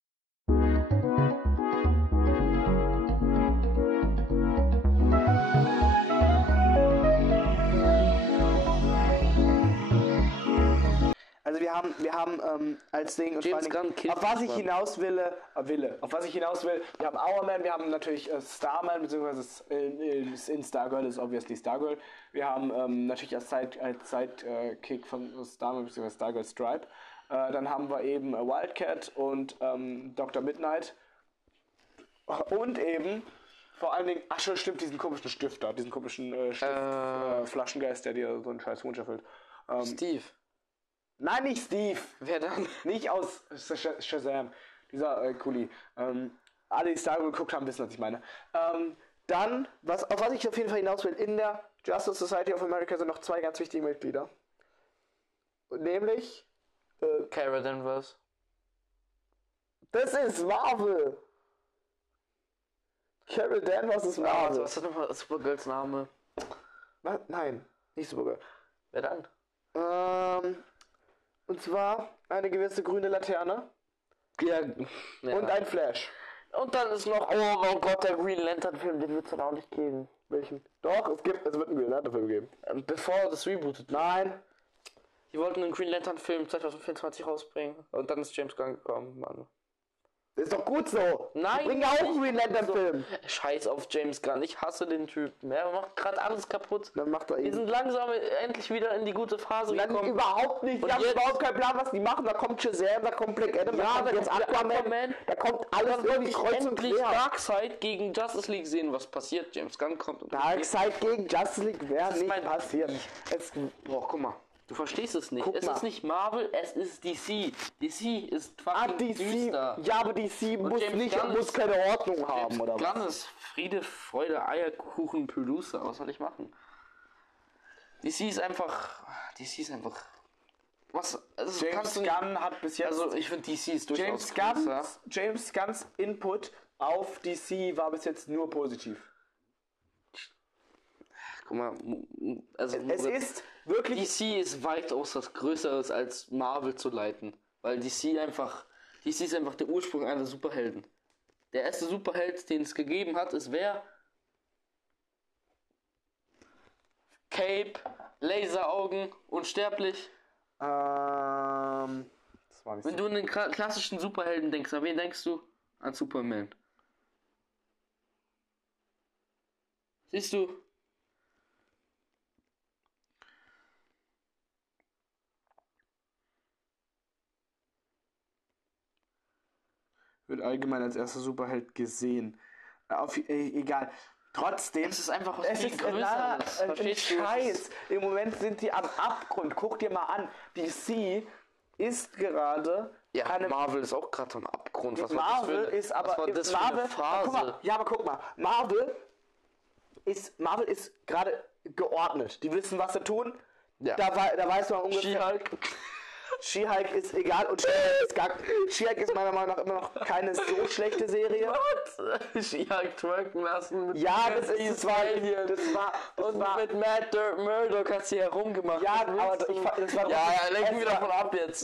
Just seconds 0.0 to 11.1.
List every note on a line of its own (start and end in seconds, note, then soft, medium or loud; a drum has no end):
0.48 0.81 C#2 medium
0.48 0.75 B3 loud
0.48 0.76 D#4 medium
0.48 0.76 F#4 medium
0.48 0.76 G#4 loud
0.64 muted clean electric guitar stroke soft
0.76 0.86 D#4 medium
0.91 1.00 G#2 medium
0.91 0.99 C#4 medium
1.02 1.09 C#3 soft
1.02 1.30 B3 medium
1.02 1.30 D#4 medium
1.02 1.30 F#4 medium
1.02 1.30 B4 loud
1.02 muted clean electric guitar stroke soft
1.18 1.27 C#3 loud
1.18 1.26 B3 medium
1.30 1.40 C#4 medium
1.45 1.54 C#2 medium
1.57 1.84 B3 medium
1.57 1.84 D#4 medium
1.57 1.85 F#4 medium
1.57 1.85 G#4 loud
1.57 muted clean electric guitar stroke soft
1.73 1.80 B3 medium
1.84 2.05 D#2 medium
1.84 1.95 B3 medium
2.11 2.33 C#2 medium
2.11 2.39 B3 medium
2.11 2.39 D#4 medium
2.11 2.39 F#4 medium
2.11 2.38 G#4 loud
2.27 2.35 C#4 medium
2.39 2.60 F#1 loud
2.39 2.46 G#3 medium
2.39 3.06 C#4 medium
2.39 3.06 E4 medium
2.39 3.06 G#4 loud
2.39 muted clean electric guitar stroke soft
2.45 3.09 A#3 medium
2.55 2.62 A#3 medium
2.66 2.99 F#1 loud
2.66 2.76 F#3 medium
2.94 muted clean electric guitar stroke soft
3.09 3.18 G#1 medium
3.09 3.17 A#3 medium
3.20 3.42 F#1 medium
3.20 3.48 A#3 loud
3.20 3.48 C#4 medium
3.20 3.48 E4 medium
3.20 3.48 G#4 loud
3.36 3.44 G#3 medium
3.48 3.81 A#1 medium
3.48 muted clean electric guitar stroke soft
3.63 3.71 A#3 medium
3.75 4.03 A#3 medium
3.75 4.03 C#4 medium
3.75 4.03 E4 medium
3.75 4.03 A#4 loud
3.75 muted clean electric guitar stroke soft
4.03 4.24 G#1 medium
4.03 4.13 G#3 medium
4.18 4.26 A#3 medium
4.29 4.51 F#1 medium
4.29 4.57 A#3 medium
4.29 4.57 C#4 medium
4.29 4.57 E4 medium
4.29 4.58 A#4 loud
4.29 muted clean electric guitar stroke soft
4.57 4.78 C2 loud
4.57 4.67 C#4 medium
4.72 4.80 A#3 medium
4.84 5.17 C#2 loud
4.84 11.13 C#3 medium
4.84 6.73 G#3 medium
4.84 6.73 B3 medium
4.84 6.73 F#4 medium
4.99 5.27 B3 medium
4.99 5.27 D#4 medium
4.99 5.27 F#4 medium
4.99 5.27 G#4 medium
4.99 muted clean electric guitar stroke soft
5.12 5.22 D#4 medium
5.12 5.29 E5 loud
5.27 5.36 G#2 medium
5.27 5.35 B3 medium
5.27 5.68 F#5 loud
5.39 5.45 C#3 soft
5.54 5.63 C#3 loud
5.54 5.62 G#3 medium
5.54 5.81 B3 medium
5.54 5.82 D#4 medium
5.54 5.82 F#4 medium
5.54 5.82 A#4 medium
5.66 5.93 G#5 loud
5.66 muted clean electric guitar stroke soft
5.82 5.91 C#2 loud
5.82 5.89 G#3 medium
5.94 6.01 G#5 loud
6.08 6.36 B3 medium
6.08 6.36 D#4 medium
6.08 6.36 F#4 medium
6.08 6.36 G#4 medium
6.08 6.30 E5 loud
6.21 6.42 D#2 loud
6.21 6.31 B3 medium
6.29 6.38 F5 medium
6.36 6.77 F#5 loud
6.48 6.77 C#2 medium
6.48 6.58 D#4 medium
6.63 6.75 B3 medium
6.63 6.75 D#4 medium
6.63 6.76 F#4 medium
6.63 6.75 G#4 medium
6.75 6.96 F#1 loud
6.75 9.18 F#3 medium
6.75 7.09 A#3 medium
6.75 9.18 A#3 medium
6.75 7.09 C#4 medium
6.75 11.08 E4 medium
6.75 7.09 E4 medium
6.75 7.09 G#4 medium
6.75 7.03 C#5 loud
6.75 muted clean electric guitar stroke soft
6.91 6.99 C#4 medium
7.02 7.35 F#1 loud
7.02 7.15 D#5 loud
7.18 7.45 A#3 medium
7.18 7.45 C#4 medium
7.18 7.45 E4 medium
7.18 7.46 G#4 medium
7.18 muted clean electric guitar stroke soft
7.30 7.40 A#3 medium
7.30 7.56 E5 medium
7.45 7.54 G#1 medium
7.45 7.53 G#3 medium
7.57 7.78 F#1 medium
7.57 8.63 E5 medium
7.72 7.80 F#3 medium
7.72 8.00 A#3 medium
7.72 8.00 C#4 medium
7.72 8.00 E4 medium
7.72 8.00 F#4 medium
7.84 8.17 A#1 medium
7.84 muted clean electric guitar stroke soft
8.00 8.08 F#3 medium
8.12 8.22 A#3 medium
8.27 8.54 A#3 medium
8.27 8.54 C#4 medium
8.27 8.55 E4 medium
8.27 8.55 G#4 loud
8.39 8.60 G#1 medium
8.39 muted clean electric guitar stroke soft
8.55 8.62 C#4 medium
8.67 8.95 F#1 medium
8.67 8.76 E4 medium
8.81 9.09 A#3 medium
8.81 9.09 C#4 medium
8.81 9.09 E4 medium
8.81 9.09 G#4 loud
8.81 muted clean electric guitar stroke soft
8.94 9.15 A1 loud
9.09 9.17 C#4 medium
9.21 9.54 A#1 loud
9.21 11.10 G#3 medium
9.21 11.13 A#4 medium
9.36 9.63 A#3 loud
9.36 9.64 C#4 medium
9.36 9.64 E4 loud
9.36 9.64 G#4 loud
9.36 muted clean electric guitar stroke soft
9.48 9.58 D#4 medium
9.63 9.73 G#2 medium
9.63 9.71 A#3 medium
9.76 9.82 A#2 medium
9.91 10.00 A#2 loud
9.91 9.99 G#3 medium
9.91 10.18 A#3 medium
9.91 10.18 C#4 medium
9.91 10.18 E4 medium
9.91 10.18 A#4 medium
10.03 muted clean electric guitar stroke soft
10.18 10.27 A#1 loud
10.18 10.26 G#3 medium
10.45 10.73 A#3 medium
10.45 10.73 C#4 medium
10.45 10.73 E4 medium
10.45 10.73 G#4 loud
10.57 10.86 C#2 medium
10.57 10.67 A#3 medium
10.85 11.05 A#1 medium
10.85 10.95 D#4 medium
10.99 11.12 A#3 medium
10.99 11.11 C#4 medium
10.99 11.12 E4 medium
10.99 11.12 G#4 loud